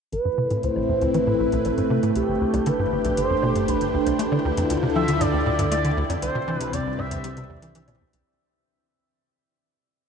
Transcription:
0.12 2.13 A1 medium
0.12 0.19 A1 medium
0.12 2.16 A2 medium
0.12 0.65 B4 loud
0.12 8.27 G5 medium
0.12 closed hi-hat medium
0.25 0.29 G2 medium
0.25 2.97 E4 medium
0.33 4.19 A3 medium
0.38 0.48 C3 medium
0.43 2.97 C4 medium
0.50 0.60 A2 medium
0.50 closed hi-hat soft
0.63 0.70 D2 medium
0.63 1.14 C5 loud
0.63 closed hi-hat medium
0.76 0.86 A1 medium
0.76 low woodblock soft
0.89 0.93 E2 medium
0.95 2.97 B4 medium
1.01 1.08 D2 medium
1.01 closed hi-hat soft
1.14 1.18 E3 medium
1.14 1.67 B4 loud
1.14 closed hi-hat medium
1.27 1.33 A2 medium
1.40 1.46 A1 medium
1.52 1.59 C2 loud
1.52 closed hi-hat soft
1.65 1.72 A1 medium
1.65 2.03 A4 loud
1.65 closed hi-hat medium
1.65 low woodblock soft
1.78 1.82 G2 medium
1.78 closed hi-hat soft
1.90 2.00 C3 medium
2.03 2.13 A2 medium
2.03 closed hi-hat soft
2.15 4.17 G1 medium
2.15 2.22 C2 medium
2.15 2.69 G4 loud
2.15 closed hi-hat medium
2.26 2.38 G1 medium
2.26 8.26 D4 medium
2.26 4.84 G4 medium
2.41 2.45 D2 medium
2.53 2.60 C2 medium
2.53 closed hi-hat medium
2.53 low woodblock soft
2.66 2.70 D3 medium
2.66 3.17 B4 loud
2.66 closed hi-hat medium
2.79 2.86 G2 medium
2.92 2.99 G1 medium
3.05 3.11 B1 medium
3.05 closed hi-hat soft
3.17 3.24 G1 medium
3.17 3.70 C5 loud
3.17 closed hi-hat medium
3.30 3.34 F2 medium
3.43 3.53 B2 medium
3.43 low woodblock soft
3.56 3.65 G2 medium
3.56 closed hi-hat soft
3.68 3.75 C2 medium
3.68 4.07 B4 medium
3.68 closed hi-hat medium
3.81 3.91 G1 medium
3.81 closed hi-hat soft
3.94 3.98 D2 medium
4.06 4.13 C2 loud
4.06 closed hi-hat soft
4.19 6.20 D2 medium
4.19 6.22 D3 medium
4.19 4.23 A3 medium
4.19 closed hi-hat medium
4.29 4.38 D3 medium
4.29 8.26 E4 medium
4.29 low woodblock soft
4.45 4.51 D2 loud
4.45 6.22 F4 medium
4.52 7.04 A4 medium
4.57 4.64 F2 medium
4.57 closed hi-hat medium
4.70 4.77 D2 medium
4.70 closed hi-hat medium
4.83 4.87 C3 medium
4.96 5.05 F3 medium
4.96 5.22 E5 loud
5.08 5.18 D3 medium
5.08 closed hi-hat soft
5.21 5.27 G2 medium
5.21 5.71 D5 loud
5.21 closed hi-hat medium
5.21 low woodblock soft
5.33 5.43 D2 medium
5.46 5.50 A2 medium
5.59 5.65 G2 loud
5.59 closed hi-hat soft
5.71 5.75 A3 medium
5.71 6.07 D5 loud
5.71 closed hi-hat medium
5.84 5.91 D3 medium
5.84 closed hi-hat soft
5.97 6.04 D2 loud
6.09 6.16 F2 loud
6.09 closed hi-hat soft
6.09 low woodblock soft
6.22 6.29 C2 medium
6.22 8.23 C2 medium
6.22 8.26 C3 medium
6.22 6.57 C5 medium
6.22 closed hi-hat medium
6.35 6.39 B2 medium
6.41 8.26 C4 medium
6.48 6.58 E3 medium
6.57 6.70 C3 medium
6.57 6.75 B4 medium
6.57 closed hi-hat medium
6.69 8.26 G4 medium
6.73 6.80 E2 medium
6.73 7.00 D5 loud
6.73 closed hi-hat medium
6.86 6.96 C2 medium
6.98 7.03 G2 medium
6.98 8.00 E5 loud
6.98 low woodblock soft
7.11 7.18 E2 medium
7.11 closed hi-hat medium
7.24 7.28 G3 medium
7.24 closed hi-hat medium
7.37 7.44 C3 medium
7.37 closed hi-hat soft
7.49 7.59 E2 loud
7.62 7.72 E3 medium
7.62 closed hi-hat medium
7.75 7.82 E3 loud
7.75 closed hi-hat medium
7.88 7.94 B2 medium
7.88 closed hi-hat soft
7.88 low woodblock soft
8.01 8.05 E2 medium
8.13 8.23 C2 medium
8.13 closed hi-hat soft

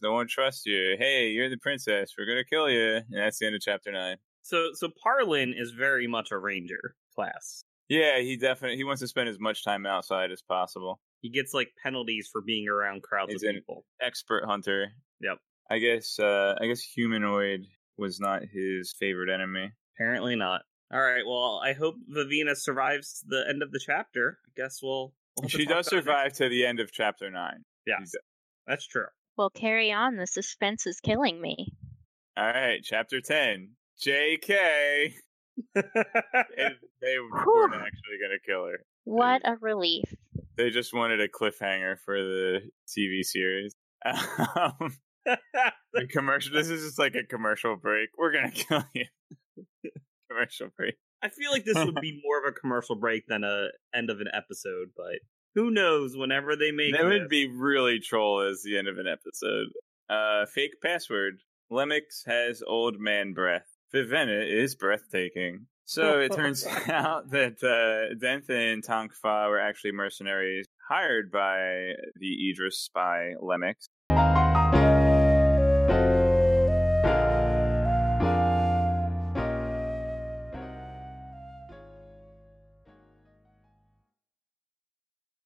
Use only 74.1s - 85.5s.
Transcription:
74.10 74.71 D#2 medium
74.10 74.77 G#2 medium
74.10 74.77 C4 medium
74.10 74.76 F#4 medium
74.10 74.74 G#4 medium
74.10 74.75 A#4 medium
74.10 74.77 B4 medium
74.10 74.58 C5 medium
74.10 74.75 D#5 medium
74.10 74.18 F5 medium
74.10 74.76 G#5 medium
74.16 74.35 F5 medium
74.16 74.35 A#5 medium
74.35 74.54 F#5 medium
74.35 74.54 C6 medium
74.55 74.92 A#5 medium
74.55 74.92 D#6 medium
74.72 75.86 C#2 loud
74.72 75.86 C#3 medium
74.72 75.69 C#4 medium
74.72 75.70 F4 medium
74.72 75.70 G#4 medium
74.72 75.70 A#4 medium
74.72 75.70 D#5 medium
74.72 75.53 D#5 medium
75.53 75.59 D#5 medium
75.58 75.93 C#5 medium
75.88 77.02 F1 medium
75.88 76.85 C4 medium
75.88 76.85 F4 medium
75.88 76.86 F#4 medium
75.88 76.86 A4 medium
75.88 76.70 C5 medium
75.88 76.86 D#5 medium
76.68 77.86 D#5 loud
77.04 78.18 A#1 loud
77.04 78.18 A#2 medium
77.04 78.01 D3 medium
77.04 78.01 F4 medium
77.04 78.02 G#4 medium
77.04 78.02 A#4 medium
77.04 78.02 F5 medium
77.85 78.23 F5 medium
78.20 79.34 F2 medium
78.20 79.17 D4 medium
78.20 79.17 F4 medium
78.20 79.17 G#4 medium
78.20 79.18 A#4 medium
78.20 79.06 F5 loud
78.20 79.18 G#5 medium
79.35 80.50 A#1 loud
79.35 80.50 A#2 medium
79.35 80.33 C#4 medium
79.35 80.33 F4 medium
79.35 80.33 G4 medium
79.35 80.34 A#4 medium
79.35 80.34 D#5 medium
79.39 80.57 D#5 loud
80.53 81.66 C2 medium
80.53 81.67 C3 medium
80.53 81.49 C4 medium
80.53 81.50 D#4 medium
80.53 81.50 F#4 medium
80.53 81.50 A#4 medium
80.53 80.62 C#5 medium
80.53 81.34 F#5 loud
80.62 81.54 D#5 medium
81.33 81.74 F5 loud
81.69 82.82 G#1 loud
81.69 82.83 G#2 medium
81.69 82.66 F4 medium
81.69 82.67 G#4 medium
81.69 82.67 C#5 medium
81.69 82.88 C#5 medium
82.85 83.99 G#1 loud
82.85 83.99 G#2 medium
82.85 83.82 A#3 medium
82.85 83.83 D#4 medium
82.85 83.83 F#4 medium
82.85 83.83 G#4 medium
82.85 83.84 C#5 medium
83.25 83.44 D#5 medium
83.45 83.63 F#5 medium
83.64 84.00 G#5 medium

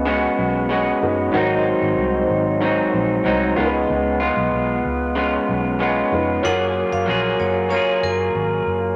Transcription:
0.00 0.26 C#2 medium
0.00 0.97 D#4 medium
0.00 0.98 F#4 medium
0.00 0.99 G#4 medium
0.00 1.00 B4 medium
0.05 0.68 C#3 medium
0.05 0.70 G#3 medium
0.05 0.71 B3 medium
0.05 0.72 F#4 medium
0.39 0.90 B1 medium
0.69 1.34 C#3 medium
0.69 1.34 G#3 medium
0.69 1.35 B3 medium
0.69 1.37 F#4 medium
1.01 1.28 F#1 medium
1.01 1.29 D#4 medium
1.01 1.31 F#4 medium
1.01 1.35 G#4 medium
1.01 1.35 B4 medium
1.31 1.72 G#1 loud
1.31 2.59 G#2 medium
1.31 2.61 F#3 medium
1.31 3.51 D#4 medium
1.31 3.52 F#4 medium
1.31 3.53 A#4 medium
1.35 2.62 C4 medium
1.35 2.63 D#4 loud
1.35 3.54 C5 medium
1.82 1.95 G#1 medium
1.97 2.23 C2 medium
2.30 2.81 G#1 medium
2.61 3.23 G#2 medium
2.61 3.24 F#3 medium
2.61 3.25 C4 medium
2.61 3.26 D#4 medium
2.94 3.19 A#1 medium
3.24 3.51 C2 loud
3.24 3.57 G#2 medium
3.24 3.57 F#3 medium
3.24 3.56 C4 medium
3.24 3.56 D#4 medium
3.55 3.83 C#2 medium
3.55 4.22 C#3 medium
3.55 4.22 G#3 medium
3.55 4.21 B3 medium
3.55 6.07 D#4 medium
3.55 6.08 F4 medium
3.55 4.19 F4 medium
3.55 6.08 G#4 medium
3.60 3.65 A#4 medium
3.66 6.12 B4 medium
3.90 4.28 C#2 loud
4.20 5.16 G#3 soft
4.20 5.16 B3 medium
4.20 5.18 F4 medium
4.37 4.50 B1 loud
4.53 4.78 B1 medium
4.85 5.36 C#2 medium
5.15 5.78 C#3 medium
5.15 5.80 G#3 medium
5.15 5.80 B3 medium
5.15 5.82 F4 medium
5.49 6.00 B1 medium
5.79 6.43 C#3 medium
5.79 6.43 G#3 medium
5.79 6.44 B3 medium
5.79 6.44 F4 medium
6.12 6.37 F1 medium
6.12 6.44 D#4 medium
6.12 6.42 F4 medium
6.12 6.44 G#4 medium
6.12 6.45 B4 medium
6.42 6.82 F#1 loud
6.42 7.06 F#3 medium
6.42 7.07 A#3 medium
6.42 8.94 C#4 medium
6.42 8.94 F4 medium
6.42 7.07 F4 medium
6.42 8.95 G#4 medium
6.42 7.08 G#4 medium
6.42 6.60 F#5 medium
6.47 8.96 A#4 medium
6.92 7.05 F#1 medium
6.92 7.07 F5 medium
7.06 7.33 A#1 medium
7.06 7.69 F#3 medium
7.06 7.71 A#3 medium
7.06 7.72 F4 medium
7.06 7.72 G#4 medium
7.39 7.78 F#1 medium
7.39 7.69 C#5 medium
7.69 8.96 F#3 medium
7.69 8.96 A#3 medium
7.69 8.01 C#5 medium
7.74 8.96 F4 medium
7.74 8.96 G#4 medium
8.03 8.28 F#1 loud
8.03 8.18 A#4 medium
8.35 8.60 G#1 medium
8.66 8.92 F#1 medium

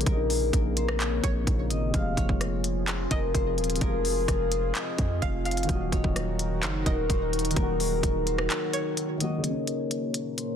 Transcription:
0.00 1.90 A#2 medium
0.00 1.41 C#3 medium
0.00 0.04 A#3 medium
0.00 1.90 A#3 medium
0.00 1.96 C#4 medium
0.00 1.96 G#4 medium
0.00 0.77 C5 medium
0.00 closed hi-hat medium
0.04 0.51 A#1 loud
0.04 1.45 C3 medium
0.04 1.43 A#3 medium
0.04 0.53 A#4 loud
0.04 kick loud
0.04 closed hi-hat medium
0.12 1.47 D#4 medium
0.29 2.57 G#4 medium
0.29 open hi-hat medium
0.53 1.21 A#1 loud
0.53 2.66 A#4 medium
0.53 kick loud
0.53 closed hi-hat medium
0.77 1.07 C5 medium
0.77 closed hi-hat medium
0.88 cross-stick loud
1.00 2.17 C#5 medium
1.00 clap loud
1.00 closed hi-hat medium
1.24 1.46 A#1 loud
1.24 1.46 C#5 medium
1.24 kick medium
1.24 closed hi-hat medium
1.44 1.72 A#1 loud
1.44 1.92 C#3 soft
1.44 1.93 A#3 soft
1.44 1.94 C4 soft
1.44 kick loud
1.44 closed hi-hat medium
1.50 1.95 F4 medium
1.70 1.93 G#1 loud
1.70 3.48 D#5 medium
1.70 closed hi-hat medium
1.89 3.74 C3 medium
1.89 3.77 F3 medium
1.94 2.16 F1 loud
1.94 5.65 F3 medium
1.94 3.79 G#3 medium
1.94 5.65 F4 medium
1.94 5.65 G#4 medium
1.94 3.60 F5 medium
1.94 kick loud
1.94 closed hi-hat medium
2.00 3.81 F4 medium
2.17 3.07 F1 loud
2.17 2.94 C#5 medium
2.17 kick loud
2.17 closed hi-hat medium
2.29 kick medium
2.41 cross-stick medium
2.41 closed hi-hat medium
2.64 closed hi-hat medium
2.88 3.34 C5 medium
2.88 clap loud
2.88 closed hi-hat medium
3.11 3.34 F1 loud
3.11 3.81 A#4 medium
3.11 3.34 D#5 medium
3.11 kick loud
3.11 closed hi-hat medium
3.35 3.59 F1 loud
3.35 4.52 C5 medium
3.35 kick loud
3.35 closed hi-hat medium
3.58 3.80 D#1 loud
3.58 closed hi-hat soft
3.64 closed hi-hat medium
3.70 closed hi-hat medium
3.76 5.62 C3 medium
3.76 5.64 F3 medium
3.76 closed hi-hat medium
3.81 4.26 F1 loud
3.81 5.66 G#3 medium
3.81 4.28 A#4 loud
3.81 kick loud
3.81 closed hi-hat medium
3.87 5.68 F4 medium
4.05 6.32 G#4 medium
4.05 open hi-hat medium
4.28 4.73 F1 loud
4.28 6.41 A#4 medium
4.28 kick loud
4.28 cross-stick medium
4.28 closed hi-hat medium
4.52 5.98 C5 medium
4.52 closed hi-hat medium
4.75 5.69 D#5 medium
4.75 clap loud
4.75 closed hi-hat medium
4.98 5.21 F2 loud
4.98 kick medium
4.98 closed hi-hat medium
5.22 5.67 F1 loud
5.22 5.44 F5 medium
5.22 kick loud
5.22 closed hi-hat medium
5.45 7.11 F5 medium
5.45 5.68 F5 medium
5.45 closed hi-hat soft
5.51 closed hi-hat medium
5.57 closed hi-hat medium
5.63 7.49 D#3 medium
5.63 closed hi-hat medium
5.67 5.91 D#1 loud
5.67 9.40 D#3 medium
5.67 7.52 F#3 medium
5.67 7.54 A#3 medium
5.67 9.40 D#4 medium
5.67 9.40 F#4 medium
5.67 9.40 A#4 loud
5.67 7.48 D#5 medium
5.67 kick loud
5.67 closed hi-hat medium
5.75 7.56 F#4 medium
5.92 6.04 D#1 loud
5.92 6.69 C#5 medium
5.92 kick medium
5.92 closed hi-hat medium
6.04 6.64 D#1 loud
6.04 kick medium
6.16 cross-stick medium
6.16 closed hi-hat medium
6.39 closed hi-hat medium
6.63 6.85 F#1 loud
6.63 7.10 C5 medium
6.63 clap loud
6.63 closed hi-hat medium
6.86 7.09 D#1 loud
6.86 7.56 A#4 medium
6.86 7.09 D#5 medium
6.86 kick medium
6.86 closed hi-hat medium
7.10 7.55 D#1 loud
7.10 8.26 C5 medium
7.10 kick loud
7.10 closed hi-hat medium
7.33 closed hi-hat soft
7.39 closed hi-hat medium
7.45 closed hi-hat medium
7.51 9.14 D#3 medium
7.51 9.16 F#3 medium
7.51 closed hi-hat medium
7.56 8.01 D#1 loud
7.56 9.18 A#3 medium
7.56 8.03 A#4 loud
7.56 kick loud
7.56 closed hi-hat medium
7.62 9.20 F#4 medium
7.80 10.07 G#4 medium
7.80 open hi-hat medium
8.03 8.48 D#1 loud
8.03 9.44 A#4 medium
8.03 kick loud
8.03 closed hi-hat medium
8.27 8.56 C5 medium
8.27 closed hi-hat medium
8.38 cross-stick loud
8.50 9.67 C#5 medium
8.50 clap loud
8.50 closed hi-hat medium
8.73 8.96 C#5 medium
8.73 closed hi-hat medium
8.97 closed hi-hat medium
9.18 9.43 D#3 medium
9.18 9.44 F#3 soft
9.18 9.42 A#3 medium
9.18 10.55 D#5 medium
9.18 closed hi-hat medium
9.24 9.46 F#4 medium
9.38 10.55 C#3 medium
9.44 10.55 A#2 medium
9.44 10.55 A#3 medium
9.44 10.55 A#4 medium
9.44 10.55 C#5 medium
9.44 closed hi-hat medium
9.49 10.55 C#4 medium
9.67 10.44 C#5 medium
9.67 closed hi-hat medium
9.91 closed hi-hat medium
10.14 closed hi-hat medium
10.38 10.55 C5 medium
10.38 closed hi-hat medium

